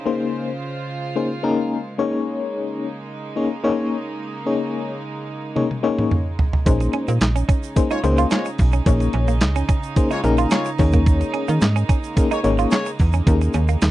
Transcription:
Already playing: string section C#3 G#3 C5
0.06 fm electric piano A#3 C#4 D#4 G#4 C5, string section F4
1.16 fm electric piano A#3 C#4 D#4 G#4 C5
1.43 fm electric piano A#3 C#4 D#4 G#4 A#4
1.98 string section C#3 A#3 D#4, fm electric piano A#3 C#4 D#4 G#4 C#5
3.36 fm electric piano A#3 C#4 D#4 G#4 C#5
3.64 fm electric piano A#3 C#4 D#4 G#4 C#5
4.46 fm electric piano A#3 C#4 D#4 G#4 C#5
5.56 fm electric piano A#3 C#4 D#4 G#4 C#5, high tom
5.71 high tom
5.83 fm electric piano A#3 C#4 D#4 G#4 C#5
5.98 mid tom
6.11 mid tom
6.39 floor tom
6.53 floor tom
6.66 fm bass A#1, string section C#3 C#4 D#4, fm electric piano A#3 C#4 D#4 G#4 C5, kick, closed hi-hat, shaker
6.80 muted clean electric guitar stroke, closed hi-hat, shaker
6.93 clean electric guitar C#4, closed hi-hat
7.08 fm bass A#2, clean electric guitar A#3, closed hi-hat, shaker
7.21 fm bass A#1, muted clean electric guitar stroke, snare, clap, closed hi-hat, shaker
7.36 clean electric guitar C#4, closed hi-hat, shaker
7.49 clean electric guitar C#4, kick, closed hi-hat, shaker
7.63 closed hi-hat, shaker
7.76 fm electric piano A#3 C#4 D#4 G#4 C5, kick, closed hi-hat, shaker
7.91 horn section G#3 F4 C#5, clean electric guitar D#4, closed hi-hat, shaker
8.04 fm bass C#2, fm electric piano A#3 C#4 D#4 G#4 C5, muted clean electric guitar stroke, closed hi-hat, shaker
8.18 clean electric guitar F4, closed hi-hat, shaker
8.30 horn section G#3 F4 C#5, clean electric guitar C#4, snare, clap, closed hi-hat, shaker
8.45 muted clean electric guitar stroke, closed hi-hat, shaker
8.58 fm bass B1, kick, open hi-hat, shaker
8.72 clean electric guitar C#4, closed hi-hat, shaker
8.86 fm bass A#1, fm electric piano A#3 C#4 D#4 G#4 C#5, kick, closed hi-hat, shaker
9.00 muted clean electric guitar stroke, closed hi-hat, shaker
9.13 fm bass A#1, clean electric guitar C#4, closed hi-hat
9.28 clean electric guitar A#3, closed hi-hat, shaker
9.41 fm bass C#2, muted clean electric guitar stroke, snare, clap, closed hi-hat, shaker
9.56 clean electric guitar C#4, closed hi-hat, shaker
9.69 clean electric guitar C#4, kick, closed hi-hat, shaker
9.83 closed hi-hat, shaker
9.96 fm electric piano A#3 C#4 D#4 G#4 C5, kick, closed hi-hat, shaker
10.11 horn section G#3 F4 C#5, clean electric guitar D#4, closed hi-hat, shaker
10.24 fm bass A#1, fm electric piano A#3 C#4 D#4 G#4 A#4, muted clean electric guitar stroke, closed hi-hat, shaker
10.37 clean electric guitar F4, closed hi-hat, shaker
10.50 horn section G#3 F4 C#5, clean electric guitar C#4, snare, clap, closed hi-hat, shaker
10.65 muted clean electric guitar stroke, closed hi-hat, shaker
10.78 fm bass D#2, string section G#3 A#3, fm electric piano A#3 C#4 D#4 G#4 C#5, kick, open hi-hat, shaker
10.92 clean electric guitar A#3, kick, closed hi-hat, shaker
11.06 kick, closed hi-hat, shaker
11.21 muted clean electric guitar stroke, closed hi-hat, shaker
11.34 clean electric guitar C#4, closed hi-hat
11.48 fm bass D#3, clean electric guitar A#3, closed hi-hat, shaker
11.61 fm bass G#2, muted clean electric guitar stroke, snare, clap, closed hi-hat, shaker
11.76 clean electric guitar C#4, closed hi-hat, shaker
11.89 clean electric guitar C#4, kick, closed hi-hat, shaker
12.04 closed hi-hat, shaker
12.16 fm electric piano A#3 C#4 D#4 G#4 A#4, kick, closed hi-hat, shaker
12.31 horn section A#3 G#4 C#5, clean electric guitar D#4, closed hi-hat, shaker
12.44 fm bass G#1, fm electric piano A#3 C#4 D#4 G#4 C#5, muted clean electric guitar stroke, closed hi-hat, shaker
12.58 clean electric guitar F4, closed hi-hat, shaker
12.71 horn section A#3 G#4 C#5, clean electric guitar C#4, snare, clap, closed hi-hat, shaker
12.86 muted clean electric guitar stroke, closed hi-hat, shaker
12.99 fm bass E2, kick, open hi-hat, shaker
13.13 clean electric guitar C#4, closed hi-hat, shaker
13.26 fm bass D#2, fm electric piano A#3 C#4 D#4 G4 A#4, kick, closed hi-hat, shaker
13.34 fm electric piano G#4
13.41 muted clean electric guitar stroke, closed hi-hat, shaker
13.53 fm bass D#2, clean electric guitar C#4, closed hi-hat, shaker
13.68 clean electric guitar A#3, closed hi-hat, shaker
13.82 fm bass D#2, muted clean electric guitar stroke, snare, clap, closed hi-hat, shaker

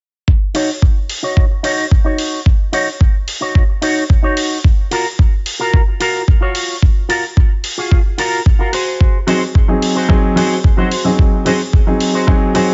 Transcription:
0.28 kick
0.54 clean electric guitar D#4 F#4 C#5, open hi-hat
0.81 muted clean electric guitar stroke, kick
1.10 open hi-hat
1.23 clean electric guitar D#4 F#4 C#5
1.37 kick
1.63 clean electric guitar D#4 F#4 C#5, open hi-hat
1.91 kick
2.04 clean electric guitar D#4 F#4 C#5
2.18 open hi-hat
2.46 kick
2.72 clean electric guitar D#4 F#4 C#5, open hi-hat
3.00 muted clean electric guitar stroke, kick
3.28 open hi-hat
3.41 clean electric guitar D#4 F#4 C#5
3.55 kick
3.82 clean electric guitar D#4 F#4 C#5, open hi-hat
4.10 kick
4.23 clean electric guitar D#4 F#4 C#5
4.37 open hi-hat
4.64 kick
4.91 clean electric guitar F4 F#4 A#4, open hi-hat
5.18 muted clean electric guitar stroke, kick
5.46 open hi-hat
5.59 clean electric guitar F4 F#4 A#4
5.74 kick
6.00 clean electric guitar F4 F#4 A#4, open hi-hat
6.28 kick
6.41 clean electric guitar F4 F#4 C#5
6.55 open hi-hat
6.83 kick
7.09 clean electric guitar F4 F#4 A#4, open hi-hat
7.36 muted clean electric guitar stroke, kick
7.64 open hi-hat
7.78 clean electric guitar F4 F#4 G#4
7.92 kick
8.18 clean electric guitar F4 F#4 A#4, open hi-hat
8.46 kick
8.59 clean electric guitar F4 F#4 A#4
8.73 clean electric guitar F#4 G#4 C5, open hi-hat
9.01 kick
9.27 grand piano F#3 C4 D#4 G#4, clean electric guitar F#4 G#4 C5, open hi-hat
9.54 muted clean electric guitar stroke, kick
9.68 grand piano F#3 C4 D#4 G#4
9.82 open hi-hat
9.95 clean electric guitar F#4 G#4 C5
10.09 grand piano F#3 C4 D#4 G#4, kick
10.36 grand piano F#3 C4 D#4 G#4, clean electric guitar F#4 G#4 C5, open hi-hat
10.64 kick
10.77 grand piano F#3 C4 D#4 F#4, clean electric guitar F#4 G#4 C5
10.92 open hi-hat
11.05 grand piano F#3 C4 D#4 G#4
11.19 kick
11.45 grand piano F#3 C4 D#4 G#4, clean electric guitar F#4 G#4 C5, open hi-hat
11.72 muted clean electric guitar stroke, kick
11.87 grand piano F#3 C4 D#4 G#4
12.00 open hi-hat
12.13 clean electric guitar F#4 G#4 C5
12.27 grand piano F#3 C4 D#4 G#4, kick
12.54 grand piano F#3 C4 D#4 G#4, clean electric guitar F#4 G#4 C5, open hi-hat

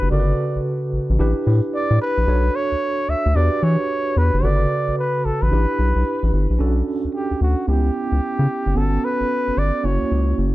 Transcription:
Already playing: tine electric piano D4 F#4 G4 B4
0.02 analog synth bass F#1
0.11 analog synth bass G1, tine electric piano C#3 F#4 A4 A#4, flugelhorn D5
0.19 tine electric piano B4
0.56 analog synth bass A1
0.93 analog synth bass A1
1.10 analog synth bass A1
1.19 analog synth bass A1, tine electric piano D4 E4 G4 B4
1.47 analog synth bass A2
1.74 flugelhorn D5
1.91 analog synth bass A2
2.01 flugelhorn B4
2.18 analog synth bass A#1
2.27 analog synth bass B1, tine electric piano D4 F#4 A4 C#5
2.55 flugelhorn C#5
2.72 analog synth bass D2
3.08 analog synth bass D2, flugelhorn E5
3.26 analog synth bass D2
3.35 analog synth bass E2, tine electric piano D4 F#4 G4 B4, flugelhorn D5
3.63 analog synth bass E3, flugelhorn C#5
4.17 analog synth bass E2, flugelhorn B4
4.34 analog synth bass F#1
4.43 analog synth bass G1, tine electric piano C#3 F#4 A4 B4, flugelhorn D5
4.88 analog synth bass A1
4.99 flugelhorn B4
5.25 analog synth bass A1, flugelhorn A4
5.42 analog synth bass A1, flugelhorn B4
5.51 analog synth bass A1, tine electric piano D4 E4 G4 B4
5.79 analog synth bass B1
5.96 analog synth bass B1
6.23 analog synth bass A1
6.33 analog synth bass G1
6.50 analog synth bass A#1
6.59 analog synth bass B1, tine electric piano C#4 D4 F#4 A4
7.05 analog synth bass D2
7.15 flugelhorn G4
7.31 analog synth bass D2
7.41 analog synth bass D2, flugelhorn F#4
7.67 analog synth bass C#2, tine electric piano B3 C#4 E4 G4, flugelhorn G4
8.12 analog synth bass C#2
8.39 analog synth bass C#3
8.66 analog synth bass F#1
8.75 analog synth bass G1, tine electric piano B3 C#4 F#4 A4, flugelhorn A4
9.04 flugelhorn B4
9.21 analog synth bass G1
9.48 analog synth bass G1
9.57 analog synth bass G1, flugelhorn D5
9.83 analog synth bass F#1, tine electric piano A#3 C#4 E4 F#4, flugelhorn C#5
10.01 analog synth bass C#2
10.12 analog synth bass C#2
10.38 analog synth bass F#1

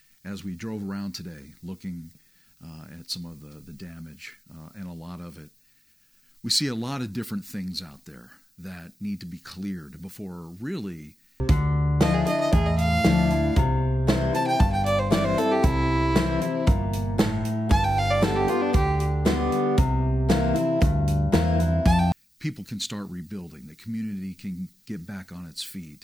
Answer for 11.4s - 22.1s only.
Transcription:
11.49 fingered electric bass D2, steel-string acoustic guitar D3, kick, closed hi-hat
12.00 steel-string acoustic guitar F3 A3 D4 E4, fiddle D#5, snare, closed hi-hat
12.14 fiddle G#4
12.26 steel-string acoustic guitar D4 E4, fiddle D#5, closed hi-hat
12.40 fiddle D#5
12.52 fingered electric bass E2, steel-string acoustic guitar A2, fiddle G#4, kick, closed hi-hat
12.66 fiddle D#5
12.78 fiddle F5, closed hi-hat
13.04 fingered electric bass D2, steel-string acoustic guitar F3 A3 D4 E4, snare, closed hi-hat
13.30 steel-string acoustic guitar D4 E4, closed hi-hat
13.56 fingered electric bass C2, steel-string acoustic guitar C3, kick, closed hi-hat
14.07 steel-string acoustic guitar E3 G3 C4 E4, snare, closed hi-hat
14.33 steel-string acoustic guitar C4 E4, fiddle A5, closed hi-hat
14.47 fiddle G5
14.59 fingered electric bass G1, steel-string acoustic guitar G2, fiddle A5, kick, closed hi-hat
14.73 fiddle G5
14.86 fiddle D5, closed hi-hat
14.99 fiddle C5
15.11 steel-string acoustic guitar E3 G3 C4 E4, fiddle D5, snare, closed hi-hat
15.25 fiddle C5
15.37 steel-string acoustic guitar C4 E4, fiddle A4, closed hi-hat
15.51 fiddle G4
15.63 fingered electric bass C2, steel-string acoustic guitar C3, fiddle E4, kick, closed hi-hat
16.15 steel-string acoustic guitar E3 G3 C4 E4, snare, closed hi-hat
16.40 steel-string acoustic guitar C4 E4, closed hi-hat
16.67 fingered electric bass G1, steel-string acoustic guitar A#2, kick, closed hi-hat
16.93 closed hi-hat
17.18 steel-string acoustic guitar A2, snare, closed hi-hat
17.45 closed hi-hat
17.69 fingered electric bass G1, steel-string acoustic guitar G2, fiddle A5, kick, closed hi-hat
17.84 fiddle G5
17.98 fiddle F5
18.11 fiddle D5
18.21 steel-string acoustic guitar D3 G3 B3 G4, fiddle A4, snare, closed hi-hat
18.36 fiddle G4
18.47 steel-string acoustic guitar B3 G4, fiddle F4, closed hi-hat
18.62 fiddle D4
18.73 fingered electric bass D2, steel-string acoustic guitar D3, fiddle G4, kick, closed hi-hat
19.00 closed hi-hat
19.25 steel-string acoustic guitar D3 G3 B3 G4, snare, closed hi-hat
19.52 closed hi-hat
19.77 fingered electric bass C2, steel-string acoustic guitar C3, kick, closed hi-hat
20.29 steel-string acoustic guitar E3 A#3 C4 E4, snare, closed hi-hat
20.54 steel-string acoustic guitar C4 E4, closed hi-hat
20.81 fingered electric bass D2, steel-string acoustic guitar G2, kick, closed hi-hat
21.08 closed hi-hat
21.32 fingered electric bass E2, steel-string acoustic guitar E3 A#3 C4 E4, snare, closed hi-hat
21.59 steel-string acoustic guitar C4 E4, closed hi-hat
21.85 fingered electric bass F2, steel-string acoustic guitar F2, fiddle A5, kick, closed hi-hat
21.99 fiddle G5

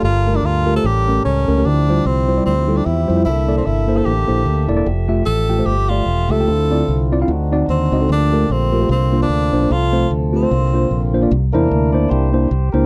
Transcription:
Already playing: tonewheel organ G3 F4 A4
0.03 fingered electric bass G1, tine electric piano G2, tenor saxophone F4, tonewheel organ A#4
0.27 tine electric piano A3 F4 G4 A#4
0.36 tenor saxophone D4
0.43 fingered electric bass D2, tenor saxophone F4
0.66 tine electric piano A3 F4 G4 A#4
0.76 tine electric piano A3 F4 G4, tenor saxophone A4
0.84 fingered electric bass A1, tine electric piano A2, tonewheel organ C#4, tenor saxophone G4
1.08 tine electric piano A3 C#4 G4 A#4
1.25 fingered electric bass C#2, tenor saxophone C#4
1.48 fingered electric bass C#2, tine electric piano A3 C#4 G4 A#4
1.57 tine electric piano A3 C#4 G4 A#4
1.65 fingered electric bass D2, tine electric piano D3, tonewheel organ F3 C4 E4 G4, tenor saxophone D4
1.89 tine electric piano G3 E4 F4 C5
2.06 fingered electric bass C2, tenor saxophone C4
2.28 tine electric piano G3 E4 F4 C5
2.37 tine electric piano G3 E4 F4 D5
2.46 fingered electric bass D2, tenor saxophone C4
2.68 tine electric piano G3 E4 F4 A4
2.77 tenor saxophone D4
2.86 fingered electric bass E2, tenor saxophone E4
3.08 fingered electric bass F2, tine electric piano G3 E4 F4 C5
3.16 tine electric piano G3 E4 F4 C5
3.25 fingered electric bass C2, tine electric piano C3, tonewheel organ D3 A#3 A4 E5, tenor saxophone E4
3.48 tine electric piano A#3 E4 A4 D5
3.58 tenor saxophone C4
3.66 fingered electric bass G1, tenor saxophone E4
3.88 tine electric piano A#3 E4 A4 C5
3.96 tine electric piano A#3 E4 A4 C5, tenor saxophone A4
4.05 fingered electric bass A1, tenor saxophone G4
4.28 fingered electric bass A#1, tine electric piano A#3 E4 A4 C5
4.46 fingered electric bass D2
4.68 fingered electric bass E1, tine electric piano A#3 E4 A4 D5
4.76 tine electric piano A#3 E4 A4 D5
4.86 fingered electric bass F1, tonewheel organ F3 A3 G4
5.08 tine electric piano A3 F4 G4 E5
5.26 fingered electric bass A1, tenor saxophone A4
5.49 tine electric piano A3 F4 G4 G5
5.59 tine electric piano A3 F4 G4 C5
5.66 fingered electric bass G1, tenor saxophone G4
5.89 tine electric piano A3 F4 G4 D5, tenor saxophone F4
6.06 fingered electric bass E1
6.29 fingered electric bass C#2, tine electric piano A3 F4 G4 E5, tenor saxophone A4
6.40 tine electric piano A3 F4 G4 G5
6.47 fingered electric bass D2, tonewheel organ D3 C4 E4 F4, tine electric piano D3
6.71 tine electric piano C4 E4 F4 D5
6.88 fingered electric bass C2
7.12 tine electric piano C4 E4 F4 D5
7.21 tine electric piano C4 E4 F4 F5
7.28 fingered electric bass D2, tine electric piano D3, tonewheel organ D4 D#4 F#4
7.52 tine electric piano C4 D#4 F#4 D5
7.68 fingered electric bass D#2, tenor saxophone C4
7.92 fingered electric bass C#2, tine electric piano C4 D#4 F#4 D#5
8.01 tine electric piano C4 D#4 F#4 A4
8.09 fingered electric bass D2, tine electric piano D3, tonewheel organ F3 A3 A#3 G4, tenor saxophone D4
8.33 tine electric piano A3 F4 G4 A#4
8.49 fingered electric bass A#1, tenor saxophone C4
8.72 tine electric piano A3 F4 G4 A#4
8.81 tine electric piano A3 F4 G4 C5
8.89 fingered electric bass C2, tine electric piano C3, tonewheel organ D3 C4 F4, tenor saxophone C4
9.12 tine electric piano A#3 D4 F4 C5
9.22 tenor saxophone D4
9.29 fingered electric bass D2
9.53 fingered electric bass B1, tine electric piano A#3 D4 F4 C5
9.62 tine electric piano A#3 D4 F4 C5
9.70 fingered electric bass C2, tine electric piano C3, tonewheel organ F3 A3 A4, tenor saxophone F4
9.93 tine electric piano A3 C4 F4 C5
10.11 fingered electric bass D2
10.33 tine electric piano A3 C4 F4 G4, tenor saxophone C4
10.42 tine electric piano A3 C4 F4 C5
10.51 fingered electric bass C2, tine electric piano C3, tonewheel organ D3 A#3 F4
10.74 tine electric piano A#3 D4 F4 C5
10.91 fingered electric bass A#1
11.14 tine electric piano A#3 D4 F4 C5
11.22 tine electric piano A#3 D4 F4 D5
11.31 fingered electric bass C2, tine electric piano C3
11.53 fingered electric bass E2, tonewheel organ A#3 D4 E4 A#4, tine electric piano A#3 D4 E4 C5
11.71 fingered electric bass D2
11.93 tine electric piano A#3 D4 E4 C5, tonewheel organ D5
12.09 fingered electric bass C2, tonewheel organ E4 G4 C5
12.33 tine electric piano A#3 D4 E4 C5, tonewheel organ A#3 D4 E4
12.51 fingered electric bass C2
12.72 fingered electric bass C#2, tine electric piano A#3 D4 E4 C5, tonewheel organ A#4

